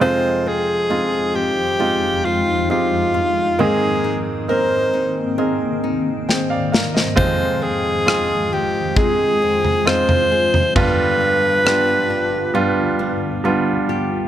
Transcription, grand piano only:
0.00 F2 C3 G#3 C4 D#4 F4
0.90 G#3 C4 D#4 F4
1.79 G#3 C4 D#4 F4
2.70 G#3 C4 D#4 G4
3.59 G#2 D#3 A#3 C4 D#4 G#4
4.48 A#3 C4 D#4 A#4
5.38 A#3 C4 D#4 G#4
6.29 G#4 C5 G5
6.50 D5 F5
6.72 F5
6.94 C5 D#5
7.16 F2 C3 G#3 C4 D#4 F4
8.06 G#3 C4 D#4 F4
8.96 G#3 C4 D#4 G#4
9.85 G#3 C4 D#4 F4
10.76 G2 D3 G3 B3 D4 F4
11.65 G3 B3 D4 F4
12.54 G3 B3 D4 F4
13.44 G3 B3 D4 F4

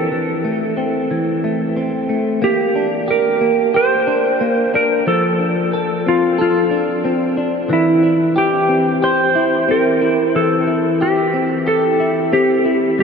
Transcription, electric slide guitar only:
Already playing: A4
2.44 G4
3.11 A#4
3.76 C5
4.75 A#4
5.08 A4
6.08 F4
6.41 F4
7.73 E4
8.38 G4
9.04 C5
9.71 A#4
10.36 A4
11.02 G4
11.68 A4
12.33 G4

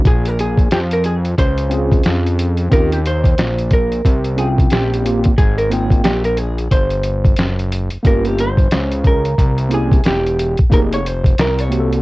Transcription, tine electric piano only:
1.70 C4 C#4 F4 G#4
2.70 C4 C#4 F4 G4
4.37 C4 C#4 F4 G5
5.03 A#3 C4 F4 G4
5.70 A#3 C4 F4 G5
8.03 A#3 C#4 F4 G4
9.69 A#3 C#4 E4 G4
10.70 A#3 D#4 G4 G#4
11.69 A#3 C4 F#4 G4
11.80 A4

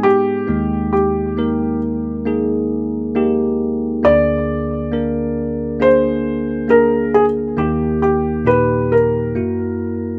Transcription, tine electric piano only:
Already playing: G#2 G#3 B3 D#4 G#4
0.47 D#2 D#3 G#3 A#3 D#4
1.37 A#3 D#4 A#4
2.25 A#3 D#4 G#4
3.15 A#3 D#4 G4
4.03 D2 D3 A#3 D4 G#4
4.92 A#3 D4 A#4
5.80 A#3 D4 G#4
6.68 A#3 D4 G#4
7.57 D#2 D#3 A#3 D#4 G4
8.45 A#2 D#4 G4
9.35 F#2 A#3 E4 F#4

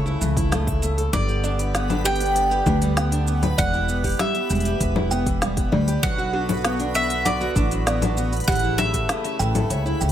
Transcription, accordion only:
Already playing: C#3 A3 E4
1.13 D3 B3 G4
3.58 E3
6.03 D3 F#4
8.48 C#3 A3 E4

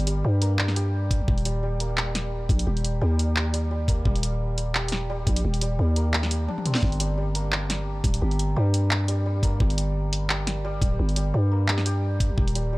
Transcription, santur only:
Already playing: A#3 G4
0.07 G3
0.24 G3
0.42 A#3
0.59 G3
0.76 G4
1.46 G3
1.63 G3
1.80 A#3
1.97 G3
2.67 G4
3.01 G3
3.53 G3
3.71 G3
3.88 A#3
4.06 G3
4.75 G4
5.10 G3
5.62 G3
5.79 G3
5.97 A#3
6.14 G3
6.48 D4
6.66 C4
7.00 G3
7.18 G3
7.35 A#3
7.52 G3
8.21 G4
8.56 G3
9.08 G3
9.26 G3
9.43 A#3
9.60 G3
10.30 G4
10.65 G3
11.17 G3
11.34 G3
11.51 A#3
11.69 G3
11.86 G4
12.55 G3
12.73 G3

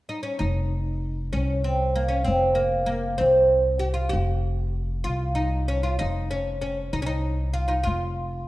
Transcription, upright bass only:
0.40 F1
1.33 C2
2.28 F1
3.21 C2
4.13 F1
5.07 C2
6.01 F1
6.93 C2
7.87 F1

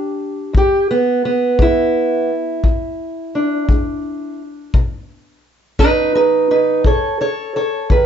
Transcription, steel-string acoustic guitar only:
Already playing: G#3 D4 G4
0.53 E2
0.57 G4
0.91 B3
1.25 B3
1.59 G#3 E4
2.64 E2
3.35 D4
3.69 G#3
4.74 B2
5.79 B3 D#4 B4
6.15 D#4 B4
6.51 D#4 B4
6.86 B2 A4 C#5
7.21 A4 C#5
7.56 A4 C#5
7.91 D#3 B4

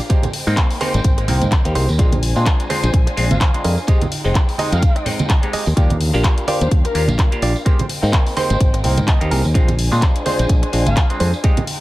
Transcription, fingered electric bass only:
0.47 G#2
0.94 G#1
1.28 C2
1.42 G#2
1.65 D#2
1.76 C2
1.89 D#2
1.99 A#1
2.36 A#2
2.83 A#1
2.94 A#1
3.17 A#1
3.31 G#1
3.65 F2
4.25 F1
4.72 F2
5.54 muted fingered electric bass stroke
5.67 D#2
5.77 D#2
6.14 A#1
6.61 D#2
6.71 D#2
6.95 D#2
7.08 A#1
7.42 A#1
8.03 G#2
8.50 G#1
8.61 G#1
8.84 C2
8.98 G#2
9.21 D#2
9.31 C2
9.45 D#2
9.55 A#1
9.92 A#2
10.39 A#1
10.49 A#1
10.73 A#1
10.87 G#1
11.20 F2

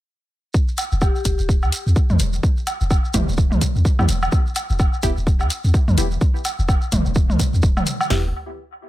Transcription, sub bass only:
0.92 E1
1.25 E1
1.39 D1
1.63 E2
1.86 E2
2.10 E2
2.20 E1
2.81 E1
3.14 E1
3.28 D1
3.52 E2
3.75 E2
3.99 E2
4.09 E1
4.70 E1
5.03 E1
5.17 D1
5.41 E2
5.64 E2
5.88 E2
5.98 E1
6.59 E1
6.92 E1
7.06 D1
7.30 E2
7.53 E2
7.63 D1
8.10 E1

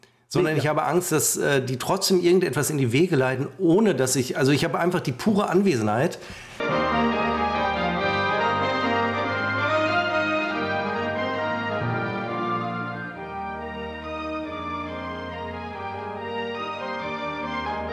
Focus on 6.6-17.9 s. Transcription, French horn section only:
6.69 C4
6.91 A#3
7.12 G#3
7.23 A#3
7.33 G#3
7.55 G3
7.78 F3
8.00 G3
8.30 G#3
8.42 A#3
8.64 C4
8.83 A#3
9.15 D4
9.24 C4
9.56 D4
9.66 D#4
9.88 F4
10.10 D#4
10.41 F4
10.51 G3
10.84 G#3
10.96 A#3
11.18 C4
11.39 A#3
11.71 G#3
11.82 G3
12.27 F3
13.16 G3
13.59 A#3
14.03 D#4
14.46 D4
14.88 C4
15.32 A#3
15.53 G#3
15.75 G3
15.96 G#3
16.18 A#3
16.59 D#4
16.81 C4
17.02 D4
17.45 C4
17.67 G#3
17.87 A#3

